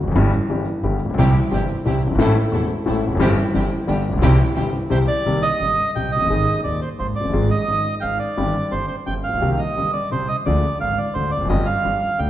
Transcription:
0.03 upright bass E1, grand piano E2
0.07 upright bass F1, grand piano F2 F#2
0.12 upright bass F#1 G1, grand piano G1 G2 E3 G3 G4
0.16 grand piano C4
0.50 upright bass G1, grand piano G1 G2 E3 G3 C4 G4
0.83 upright bass G1, grand piano G1 G2 D3 G3 B3 G4
1.05 upright bass A1, grand piano A1
1.10 upright bass A#1, grand piano A#1
1.14 upright bass B1, grand piano B1
1.18 upright bass C2, grand piano C2 C3 E3 G3 C4 G4, string section C4 E4 G4
1.52 upright bass G1, grand piano G1 G2 E3 G3 C4 G4, string section C4 E4 G4
1.85 upright bass C2, grand piano C2 C3 E3 G3 C4 G4, string section C4 E4 G4
2.07 upright bass F#1, grand piano F#1
2.11 grand piano G1, upright bass G1
2.15 grand piano G#1 A1 A2 E3 A3 C4 A4, upright bass G#1
2.19 upright bass A1, string section C4 E4 A4
2.52 grand piano E1 E2 E3 A3 C4 A4, upright bass E1, string section C4 E4 A4
2.86 grand piano A1 A2 E3 A3 C4 A4, upright bass A1, string section C4 E4 A4
3.07 upright bass E1, grand piano E2
3.12 upright bass F1, grand piano F2 F#2
3.17 upright bass F#1, grand piano G1 G2 E3 G3 C4 G4, string section C4
3.21 upright bass G1, string section E4 G4
3.54 grand piano G1 G2 E3 G3 C4 G4, upright bass G1, string section C4 E4 G4
3.87 grand piano G1 G2 D3 G3 B3 G4, upright bass G1, string section B3 D4 G4
4.09 grand piano A1, upright bass A1
4.13 upright bass A#1, grand piano A#1
4.18 upright bass B1, grand piano B1, string section C4
4.22 upright bass C2, grand piano C2 C3 E3 G3 C4 G4, string section E4 G4
4.56 upright bass G1, grand piano G1 G2 E3 G3 C4 G4, string section C4 E4 G4
4.90 grand piano C2 C3 E3 G3 C4 G4, upright bass C2, string section C4 E4 G4, bandoneon C5
5.08 bandoneon D5
5.26 grand piano C2 C3 D#3 A#3 C4 G4, upright bass C2
5.42 bandoneon D#5
5.60 upright bass G1, grand piano G1 G2
5.96 upright bass C2, grand piano C2 C3, bandoneon G5
6.12 bandoneon D#5
6.17 grand piano F1, upright bass F1
6.22 grand piano F#1, upright bass F#1
6.26 grand piano G1, upright bass G1
6.30 grand piano G#1 G#2 D#3 G#3 C4 G#4, upright bass G#1
6.64 grand piano D#1 D#2, upright bass D#2, bandoneon D5
6.81 bandoneon C5
6.99 grand piano G#1 G#2, upright bass G#1, bandoneon C5
7.16 bandoneon D5
7.20 grand piano F1, upright bass F1
7.25 grand piano F#1, upright bass F#1
7.29 grand piano G1 G#1 G#2 F3 G#3 C4, upright bass G1
7.33 upright bass G#1, grand piano G#4
7.50 bandoneon D#5
7.68 grand piano G#1 G#2, upright bass G#1
8.00 grand piano G#1 G#2, upright bass G#1, bandoneon F5 G5
8.19 bandoneon D5
8.37 grand piano G1 G2 D#3 G3 C4 G4, upright bass G1
8.71 grand piano G1 G2, upright bass G1, bandoneon C5
8.88 bandoneon C5
9.06 grand piano G1 G2, upright bass G1, bandoneon G5
9.24 bandoneon F5
9.29 grand piano A1, upright bass A1
9.33 grand piano A#1 B1, upright bass A#1
9.38 upright bass B1, grand piano C2 C3 D#3 A#3 C4 G4
9.42 upright bass C2
9.54 bandoneon F5
9.58 bandoneon D#5
9.77 upright bass G1, grand piano G1 G2
9.93 bandoneon D5
10.12 grand piano C2 C3, upright bass C2, bandoneon C5
10.28 bandoneon D#5
10.46 grand piano D2 D3 F3 G#3 D4 G#4, upright bass D2, bandoneon D5
10.81 grand piano G#1 G#2, upright bass G#1, bandoneon F5
10.98 bandoneon D5
11.14 grand piano D2 D3, upright bass D2, bandoneon C5
11.31 bandoneon D5
11.37 upright bass E1, grand piano E2
11.41 upright bass F1, grand piano F2
11.45 upright bass F#1, grand piano F#2, bandoneon D#5
11.50 grand piano G1 G2 F3 C4 D4 G4, upright bass G1
11.66 bandoneon F5
11.84 grand piano G1 G2, upright bass G1
12.19 grand piano D2 D3, upright bass D2, bandoneon G5

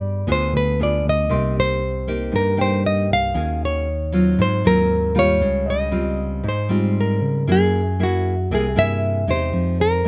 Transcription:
Already playing: tine electric piano G2, nylon-string guitar G3 B3 F4 G#4 D5, grand piano B5
0.27 tine electric piano D2, nylon-string guitar D3 B3 F4 G#4
0.32 nylon-string guitar C5
0.54 tine electric piano D2, nylon-string guitar B4
0.80 nylon-string guitar B3 F4 G#4 D5
1.05 tine electric piano D2
1.09 nylon-string guitar D#5
1.29 tine electric piano C2, nylon-string guitar C3 A#3 D#4 G4, grand piano C6
1.60 nylon-string guitar C5
2.07 nylon-string guitar A#3 D#4 G4
2.32 nylon-string guitar G2 A#4, tine electric piano G2
2.57 tine electric piano G2, nylon-string guitar A#3 D#4 G4, grand piano G5
2.61 nylon-string guitar C5
2.86 nylon-string guitar D#5
3.11 tine electric piano C2, nylon-string guitar F5
3.34 tine electric piano D#2, nylon-string guitar D#3 C#4 F#4 G#4
3.65 nylon-string guitar C#5
4.12 nylon-string guitar F#3 C4 F4
4.39 tine electric piano G#2, nylon-string guitar G#2 C5
4.64 tine electric piano D#2, nylon-string guitar F#3 C4 F4 A#4
5.15 tine electric piano D#2, nylon-string guitar G3 F4, grand piano F5
5.19 nylon-string guitar C#5
5.41 tine electric piano C#2, nylon-string guitar C#3
5.66 grand piano D#5
5.70 nylon-string guitar D#5
5.91 nylon-string guitar G3 C4 F4
6.44 nylon-string guitar G#2, tine electric piano G#2
6.49 nylon-string guitar C5
6.69 tine electric piano G#2, nylon-string guitar G3 C4 F4
7.01 nylon-string guitar A#4
7.21 tine electric piano C#3
7.47 tine electric piano F#2, nylon-string guitar F#3 A#3 E4 G#4
7.52 nylon-string guitar G#4
7.99 nylon-string guitar A#3 E4 F#4 G#4
8.51 tine electric piano C2, nylon-string guitar C3 A#3 E4 G#4
8.76 tine electric piano G2, nylon-string guitar A#3 E4 G#4 E5
9.27 tine electric piano E2, nylon-string guitar G#3 D#4 G4 C5
9.53 tine electric piano F2, nylon-string guitar F3
9.80 nylon-string guitar A#4, grand piano C5
10.05 nylon-string guitar D#4

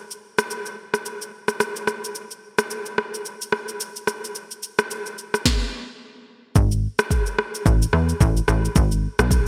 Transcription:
0.11 shaker
0.38 cross-stick, shaker
0.51 shaker
0.66 shaker
0.94 cross-stick, shaker
1.06 shaker
1.22 shaker
1.48 cross-stick, shaker
1.60 cross-stick, shaker
1.76 shaker
1.87 cross-stick, shaker
2.04 shaker
2.15 shaker
2.31 shaker
2.58 cross-stick, shaker
2.70 shaker
2.86 shaker
2.98 cross-stick
3.14 shaker
3.25 shaker
3.42 shaker
3.52 cross-stick
3.68 shaker
3.80 shaker
3.96 shaker
4.07 cross-stick, shaker
4.24 shaker
4.35 shaker
4.51 shaker
4.63 shaker
4.79 cross-stick, shaker
4.91 shaker
5.06 shaker
5.18 shaker
5.34 cross-stick, shaker
5.46 kick, snare
6.56 analog synth bass G#1, kick, shaker
6.71 shaker
6.99 cross-stick, shaker
7.11 kick, shaker
7.26 shaker
7.39 cross-stick
7.55 shaker
7.66 analog synth bass A1, kick, shaker
7.82 shaker
7.93 analog synth bass E2, cross-stick
8.09 shaker
8.21 analog synth bass A1, kick, shaker
8.37 shaker
8.48 analog synth bass A1, cross-stick, shaker
8.65 shaker
8.76 analog synth bass G#1, kick, shaker
8.92 shaker
9.19 analog synth bass B1, cross-stick, shaker
9.31 kick, shaker

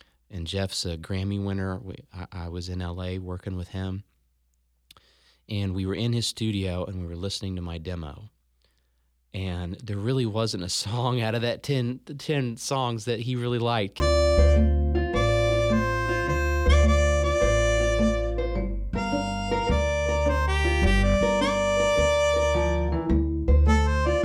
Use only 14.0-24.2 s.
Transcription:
Already playing: steel-string acoustic guitar C4 F4
14.00 upright bass D2, steel-string acoustic guitar D3, harmonica D5
14.37 upright bass D2, steel-string acoustic guitar C5
14.56 steel-string acoustic guitar A3
14.95 steel-string acoustic guitar F4
15.13 upright bass A1, steel-string acoustic guitar A2 C5, harmonica D5
15.52 steel-string acoustic guitar F4
15.70 steel-string acoustic guitar A3, harmonica C5
16.09 steel-string acoustic guitar F4
16.27 upright bass D2, steel-string acoustic guitar D3, harmonica C5
16.66 upright bass D2, steel-string acoustic guitar C5, harmonica D5
16.83 steel-string acoustic guitar A3
16.87 harmonica D5
17.23 steel-string acoustic guitar F4, harmonica D5
17.41 upright bass A1, steel-string acoustic guitar A2 C5
17.81 steel-string acoustic guitar F4
17.99 steel-string acoustic guitar A3
18.38 steel-string acoustic guitar C5
18.55 upright bass G1, steel-string acoustic guitar G3
18.93 upright bass G1, steel-string acoustic guitar A#4, harmonica F5
19.12 steel-string acoustic guitar D4
19.51 steel-string acoustic guitar A#4
19.69 upright bass D2, steel-string acoustic guitar D3 A#4, harmonica D5
20.08 steel-string acoustic guitar A#4
20.26 steel-string acoustic guitar D4, harmonica C5
20.48 harmonica G4
20.64 steel-string acoustic guitar F4
20.82 upright bass G1, steel-string acoustic guitar G3, harmonica G4
21.03 harmonica D5
21.21 upright bass G1, steel-string acoustic guitar A#4
21.41 steel-string acoustic guitar D4, harmonica D5
21.80 steel-string acoustic guitar A#4
21.97 upright bass D2, steel-string acoustic guitar D3 A#4
22.36 steel-string acoustic guitar A#4
22.54 steel-string acoustic guitar F3
22.92 steel-string acoustic guitar E3
23.10 upright bass D2, steel-string acoustic guitar D3
23.48 upright bass D2, steel-string acoustic guitar C5
23.67 steel-string acoustic guitar A3, harmonica A4
23.88 harmonica C5
24.06 steel-string acoustic guitar F4, harmonica D5

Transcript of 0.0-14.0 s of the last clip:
And Jeff's a Grammy winner. We, I, I was in LA working with him, and we were in his studio and we were listening to my demo. And there really wasn't a song out of that 10, the 10 songs that he really liked.